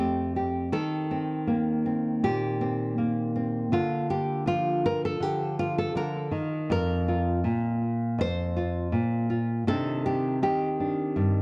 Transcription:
Already playing: F2 A3 C4
0.00 G4
0.36 G4
0.72 D#3 A4
1.11 C4
1.47 A#3
1.86 C4
2.24 A#2 G4
2.61 C4
2.98 A#3
3.36 C4
3.72 D3 F4
4.10 G4
4.46 F3 F4
4.86 A#4
5.05 A4
5.20 D3 G4
5.59 F4
5.79 A4
5.95 D3 A#4
6.31 D#3
6.70 F2 A#4
7.08 F4
7.44 A#2
8.18 F2 C5
8.56 F4
8.92 A#2
9.30 F4
9.67 C3 D#3 C4 D4 A4
10.06 G4
10.42 D#3 G4
10.80 D4
11.16 G2

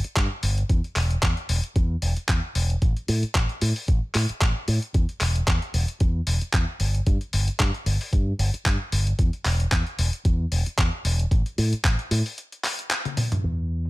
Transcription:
0.04 muted fingered electric bass stroke, closed hi-hat
0.16 G2, kick, clap, closed hi-hat
0.43 G1, open hi-hat
0.58 closed hi-hat
0.69 E2, kick, closed hi-hat
0.84 closed hi-hat
0.96 E1, clap, open hi-hat
1.11 closed hi-hat
1.23 E2, kick, clap, closed hi-hat
1.37 closed hi-hat
1.49 E1, open hi-hat
1.64 closed hi-hat
1.76 E2, kick, closed hi-hat
2.02 E1, open hi-hat
2.17 muted fingered electric bass stroke, closed hi-hat
2.29 E2, kick, clap, closed hi-hat
2.55 E1, open hi-hat
2.70 closed hi-hat
2.82 A1, kick, closed hi-hat
2.97 closed hi-hat
3.08 A2, open hi-hat
3.23 muted fingered electric bass stroke, closed hi-hat
3.35 A1, kick, clap, closed hi-hat
3.49 closed hi-hat
3.61 A2, open hi-hat
3.76 open hi-hat
3.88 A1, kick, closed hi-hat
4.15 A2, clap, open hi-hat
4.29 muted fingered electric bass stroke, closed hi-hat
4.41 A1, kick, clap, closed hi-hat
4.68 A2, open hi-hat
4.82 closed hi-hat
4.94 E2, kick, closed hi-hat
5.09 closed hi-hat
5.21 E1, clap, open hi-hat
5.36 closed hi-hat
5.47 E2, kick, clap, closed hi-hat
5.62 closed hi-hat
5.74 E1, open hi-hat
5.88 closed hi-hat
6.00 E2, kick, closed hi-hat
6.27 E1, open hi-hat
6.41 muted fingered electric bass stroke, closed hi-hat
6.53 E2, kick, clap, closed hi-hat
6.80 G1, open hi-hat
6.95 closed hi-hat
7.06 G2, kick, closed hi-hat
7.21 closed hi-hat
7.33 G1, open hi-hat
7.48 muted fingered electric bass stroke, closed hi-hat
7.60 G2, kick, clap, closed hi-hat
7.74 closed hi-hat
7.86 G1, open hi-hat
8.01 open hi-hat
8.13 G2, kick, closed hi-hat
8.39 G1, open hi-hat
8.54 muted fingered electric bass stroke, closed hi-hat
8.66 G2, kick, clap, closed hi-hat
8.92 G1, open hi-hat
9.07 closed hi-hat
9.19 E2, kick, closed hi-hat
9.33 closed hi-hat
9.45 E1, clap, open hi-hat
9.60 closed hi-hat
9.72 E2, kick, clap, closed hi-hat
9.87 closed hi-hat
9.99 E1, open hi-hat
10.13 closed hi-hat
10.25 E2, kick, closed hi-hat
10.52 E1, open hi-hat
10.66 muted fingered electric bass stroke, closed hi-hat
10.78 E2, kick, clap, closed hi-hat
11.05 E1, open hi-hat
11.19 closed hi-hat
11.31 A1, kick, closed hi-hat
11.46 closed hi-hat
11.58 A2, open hi-hat
11.73 muted fingered electric bass stroke, closed hi-hat
11.84 A1, kick, clap, closed hi-hat
11.99 closed hi-hat
12.11 A2, open hi-hat
12.26 open hi-hat
12.38 closed hi-hat
12.52 closed hi-hat
12.64 clap, open hi-hat
12.79 closed hi-hat
12.91 clap, closed hi-hat
13.05 closed hi-hat, high tom
13.17 open hi-hat, mid tom
13.32 closed hi-hat, mid tom
13.44 E2, closed hi-hat
13.85 closed hi-hat

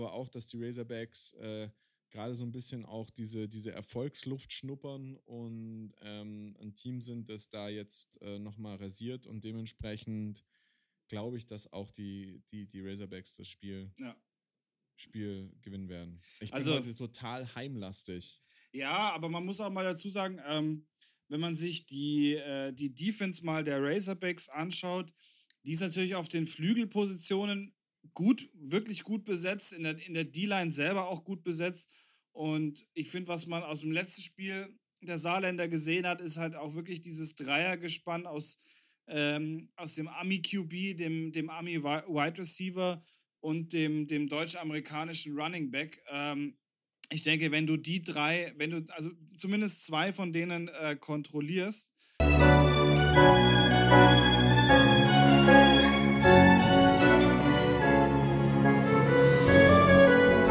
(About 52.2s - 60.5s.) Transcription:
Already playing: D2 D3 F#3 B3 F#4 E5 E6
52.40 F#3 D4 B4 D5 B5 D6
52.96 F#5 F#6
53.15 B1 B2 F#3 D4 B4 G#5 B5 G#6
53.71 F#5 F#6
53.91 F#3 D4 B4 G#5 B5 G#6
54.49 A5 A6
54.68 C#2 C#3 F3 C#4 F4 C#5 G#5 G#6
55.07 F#5 F#6
55.27 F5 F6
55.46 F3 C#4 C#5 G#5 G#6
55.85 C#6 C#7
56.23 F#1 F#2 F#3 C#4 F#4 C#5 F#5 A5 A6
56.61 A1 A2 F#3 C#4 F#4 F#5 F#6
57.00 B1 B2 F#3 D4 F#4 B4 E5 F#5 E6
57.20 D5 D6
57.39 D2 D3 F#3 D4 F#4 B4 B5
57.80 C#2 C#3 F3 C#4 F4 A4 C#5 F5 A5
57.90 C#3
57.99 C#3
58.06 C#3
58.14 C#3
58.21 C#3 F3 C#4 F4 G#4 G#5
58.30 C#3
58.37 C#3
58.45 C#3
58.53 C#3
58.61 C#3 C#4 F5
58.65 C#5
58.69 C#3
58.77 C#3
58.84 C#3 A4 A5
58.92 C#3
59.00 C#3
59.06 C#3 B4 B5
59.16 C#3
59.24 C#3
59.32 C#3
59.40 C#3
59.46 F#1 F#2 A3 C#4 C#5 C#6, tam-tam
59.67 F#1 F#2 D5 D6
59.87 F#1 F#2 A3 C#4 C#5 C#6
60.07 F#1 F#2 B4 B5
60.26 F#1 F#2 F#4
60.46 F#1 A4 A5

